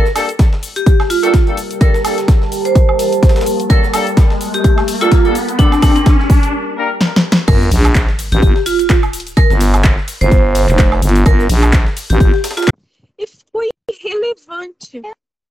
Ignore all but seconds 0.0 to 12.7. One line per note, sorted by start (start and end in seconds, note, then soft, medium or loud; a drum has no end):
0.00 6.53 G4 medium
0.00 riser medium
0.05 snare soft
0.05 shaker soft
0.16 0.28 G3 medium
0.16 0.28 A#3 medium
0.16 0.28 D4 medium
0.16 0.28 A4 loud
0.16 6.53 A#4 medium
0.16 closed hi-hat medium
0.16 open hi-hat loud
0.16 high woodblock medium
0.16 shaker medium
0.29 closed hi-hat medium
0.29 shaker soft
0.39 kick medium
0.39 snare loud
0.39 closed hi-hat medium
0.39 shaker soft
0.53 snare medium
0.63 closed hi-hat medium
0.63 open hi-hat medium
0.63 shaker medium
0.76 0.83 G4 medium
0.76 closed hi-hat medium
0.76 closed hi-hat soft
0.76 shaker soft
0.80 6.53 A5 medium
0.86 0.95 G4 medium
0.86 kick loud
0.86 closed hi-hat medium
0.86 shaker soft
1.00 snare medium
1.00 high woodblock medium
1.10 1.19 F4 medium
1.10 closed hi-hat medium
1.10 open hi-hat medium
1.10 shaker medium
1.23 1.33 G3 medium
1.23 1.33 A#3 medium
1.23 1.33 D4 medium
1.23 1.30 F4 medium
1.23 1.33 A4 loud
1.23 closed hi-hat medium
1.23 shaker soft
1.34 kick loud
1.34 snare loud
1.34 closed hi-hat medium
1.34 shaker soft
1.47 1.56 G3 medium
1.47 1.56 A#3 medium
1.47 1.56 D4 medium
1.47 1.56 A4 medium
1.47 closed hi-hat soft
1.57 closed hi-hat medium
1.57 open hi-hat medium
1.57 shaker medium
1.71 closed hi-hat medium
1.71 shaker soft
1.81 1.93 G3 medium
1.81 1.93 A#3 medium
1.81 1.93 D4 medium
1.81 1.93 A4 medium
1.81 1.98 A#4 medium
1.81 kick loud
1.81 closed hi-hat medium
1.81 shaker soft
1.94 snare medium
1.94 shaker soft
2.05 2.16 G3 medium
2.05 2.17 A#3 medium
2.05 2.17 D4 medium
2.05 2.17 A4 medium
2.05 closed hi-hat medium
2.05 open hi-hat loud
2.05 high woodblock medium
2.05 shaker medium
2.18 snare soft
2.18 closed hi-hat soft
2.18 shaker soft
2.28 kick loud
2.28 snare loud
2.28 closed hi-hat medium
2.28 shaker soft
2.42 snare soft
2.52 closed hi-hat medium
2.52 open hi-hat medium
2.52 shaker medium
2.65 3.31 C5 medium
2.65 closed hi-hat medium
2.65 shaker soft
2.75 kick loud
2.75 closed hi-hat medium
2.75 shaker soft
2.89 high woodblock medium
2.99 closed hi-hat medium
2.99 open hi-hat loud
2.99 shaker medium
3.12 closed hi-hat soft
3.12 closed hi-hat medium
3.12 shaker soft
3.23 kick loud
3.23 snare medium
3.23 closed hi-hat medium
3.23 shaker soft
3.29 snare medium
3.29 closed hi-hat medium
3.36 snare medium
3.36 closed hi-hat medium
3.41 snare medium
3.41 closed hi-hat medium
3.46 closed hi-hat medium
3.46 open hi-hat medium
3.46 shaker medium
3.60 closed hi-hat medium
3.60 shaker soft
3.70 3.82 G3 medium
3.70 3.82 A#3 medium
3.70 3.82 D4 medium
3.70 3.82 A4 medium
3.70 3.87 A#4 medium
3.70 kick loud
3.70 closed hi-hat medium
3.70 shaker soft
3.83 snare soft
3.83 shaker soft
3.94 4.05 G3 loud
3.94 4.05 A#3 medium
3.94 4.05 D4 medium
3.94 4.05 A4 loud
3.94 closed hi-hat medium
3.94 open hi-hat loud
3.94 high woodblock medium
3.94 shaker medium
4.07 closed hi-hat soft
4.07 shaker soft
4.17 kick loud
4.17 snare loud
4.17 closed hi-hat medium
4.17 shaker soft
4.30 snare medium
4.41 closed hi-hat medium
4.41 open hi-hat medium
4.41 shaker medium
4.54 4.61 G4 medium
4.54 closed hi-hat medium
4.54 closed hi-hat soft
4.54 shaker soft
4.64 4.73 G4 medium
4.64 kick loud
4.64 closed hi-hat medium
4.64 shaker soft
4.78 snare medium
4.78 high woodblock medium
4.88 closed hi-hat medium
4.88 open hi-hat loud
4.88 shaker medium
5.01 5.11 G3 medium
5.01 5.11 A#3 medium
5.01 5.11 D4 medium
5.01 5.08 F4 medium
5.01 5.11 A4 loud
5.01 closed hi-hat medium
5.01 shaker soft
5.12 5.20 F4 medium
5.12 kick loud
5.12 snare loud
5.12 closed hi-hat medium
5.12 shaker soft
5.25 5.34 G3 medium
5.25 5.34 A#3 medium
5.25 5.34 D4 medium
5.25 5.34 A4 medium
5.25 closed hi-hat soft
5.35 closed hi-hat medium
5.35 open hi-hat loud
5.35 shaker medium
5.49 closed hi-hat soft
5.49 shaker soft
5.59 5.71 G3 medium
5.59 5.71 A#3 medium
5.59 5.80 D4 medium
5.59 5.71 D4 medium
5.59 5.71 A4 medium
5.59 kick loud
5.59 closed hi-hat medium
5.59 shaker soft
5.72 snare medium
5.72 high woodblock medium
5.72 shaker soft
5.82 5.95 G3 medium
5.82 5.94 A#3 medium
5.82 5.91 D4 medium
5.82 5.94 D4 medium
5.82 5.94 A4 medium
5.82 kick loud
5.82 closed hi-hat medium
5.82 open hi-hat loud
5.82 high woodblock medium
5.82 shaker medium
5.96 6.02 D4 medium
5.96 snare soft
5.96 closed hi-hat soft
5.96 shaker soft
6.06 kick loud
6.06 snare loud
6.06 closed hi-hat medium
6.06 shaker soft
6.19 snare soft
6.30 kick loud
6.30 open hi-hat medium
6.30 shaker medium
6.43 closed hi-hat medium
6.43 shaker soft
6.77 6.89 G3 medium
6.77 6.89 A#3 medium
6.77 6.89 D4 medium
6.77 6.89 A#4 medium
7.01 snare medium
7.16 snare medium
7.32 snare loud
7.48 7.70 G1 loud
7.48 7.65 A#4 medium
7.48 kick loud
7.48 closed hi-hat medium
7.48 crash loud
7.48 sub drop medium
7.48 high woodblock medium
7.48 shaker soft
7.61 snare soft
7.61 shaker soft
7.71 8.06 A#1 loud
7.71 closed hi-hat medium
7.71 open hi-hat loud
7.71 ride medium
7.71 shaker medium
7.85 clap soft
7.85 closed hi-hat medium
7.85 high woodblock medium
7.85 shaker soft
7.95 kick loud
7.95 snare loud
7.95 clap loud
7.95 closed hi-hat medium
7.95 shaker soft
8.09 snare medium
8.19 closed hi-hat medium
8.19 open hi-hat medium
8.19 ride medium
8.19 shaker medium
8.32 8.41 A1 loud
8.32 8.39 G4 medium
8.32 closed hi-hat medium
8.32 closed hi-hat soft
8.32 shaker soft
8.42 8.54 G1 loud
8.42 8.51 G4 medium
8.42 kick loud
8.42 closed hi-hat soft
8.42 closed hi-hat medium
8.42 shaker soft
8.56 snare medium
8.66 8.75 F4 medium
8.66 closed hi-hat medium
8.66 open hi-hat loud
8.66 ride medium
8.66 shaker medium
8.79 8.86 F4 medium
8.79 closed hi-hat medium
8.79 shaker soft
8.90 kick loud
8.90 snare loud
8.90 clap loud
8.90 closed hi-hat medium
8.90 shaker soft
9.03 closed hi-hat soft
9.03 high woodblock medium
9.13 closed hi-hat medium
9.13 open hi-hat medium
9.13 ride medium
9.13 shaker medium
9.20 closed hi-hat medium
9.27 closed hi-hat medium
9.27 shaker soft
9.37 9.54 A#4 medium
9.37 kick loud
9.37 closed hi-hat medium
9.37 high woodblock medium
9.37 shaker soft
9.50 9.95 G1 loud
9.50 snare medium
9.50 shaker soft
9.61 closed hi-hat medium
9.61 open hi-hat loud
9.61 ride medium
9.61 shaker medium
9.74 snare soft
9.74 closed hi-hat medium
9.74 high woodblock medium
9.74 shaker soft
9.84 kick loud
9.84 snare loud
9.84 clap loud
9.84 closed hi-hat medium
9.84 shaker soft
9.98 snare soft
10.08 closed hi-hat medium
10.08 open hi-hat medium
10.08 ride medium
10.08 shaker medium
10.21 10.66 G1 loud
10.21 10.87 C5 medium
10.21 closed hi-hat medium
10.21 shaker soft
10.31 kick loud
10.31 closed hi-hat soft
10.31 closed hi-hat medium
10.31 shaker soft
10.55 closed hi-hat medium
10.55 open hi-hat loud
10.55 ride medium
10.55 shaker medium
10.68 11.01 F1 loud
10.68 clap soft
10.68 closed hi-hat medium
10.68 closed hi-hat soft
10.68 shaker soft
10.79 kick loud
10.79 snare loud
10.79 clap loud
10.79 closed hi-hat medium
10.79 shaker soft
10.92 snare medium
10.92 high woodblock medium
11.02 11.24 G1 medium
11.02 closed hi-hat medium
11.02 open hi-hat medium
11.02 ride medium
11.02 shaker medium
11.09 closed hi-hat medium
11.16 closed hi-hat medium
11.16 shaker soft
11.26 11.48 G1 loud
11.26 11.43 A#4 medium
11.26 kick loud
11.26 closed hi-hat medium
11.26 high woodblock medium
11.26 shaker soft
11.39 snare soft
11.39 shaker soft
11.49 11.84 A#1 medium
11.49 closed hi-hat medium
11.49 open hi-hat loud
11.49 ride medium
11.49 shaker medium
11.63 clap soft
11.63 closed hi-hat medium
11.63 high woodblock medium
11.63 shaker soft
11.73 kick loud
11.73 snare loud
11.73 clap loud
11.73 closed hi-hat medium
11.73 shaker soft
11.87 snare medium
11.97 closed hi-hat medium
11.97 open hi-hat medium
11.97 ride medium
11.97 shaker medium
12.10 12.19 A1 loud
12.10 12.17 G4 medium
12.10 closed hi-hat medium
12.10 closed hi-hat soft
12.10 shaker soft
12.20 12.32 G1 loud
12.20 12.29 G4 medium
12.20 kick loud
12.20 closed hi-hat soft
12.20 closed hi-hat medium
12.20 shaker soft
12.34 snare medium
12.44 snare medium
12.44 closed hi-hat medium
12.44 open hi-hat loud
12.44 ride medium
12.44 shaker medium
12.51 snare medium
12.51 closed hi-hat medium
12.57 12.64 F4 medium
12.57 snare medium
12.57 closed hi-hat medium
12.57 shaker soft
12.62 snare medium
12.62 closed hi-hat medium
12.68 12.71 F4 medium
12.68 kick loud
12.68 snare loud
12.68 closed hi-hat medium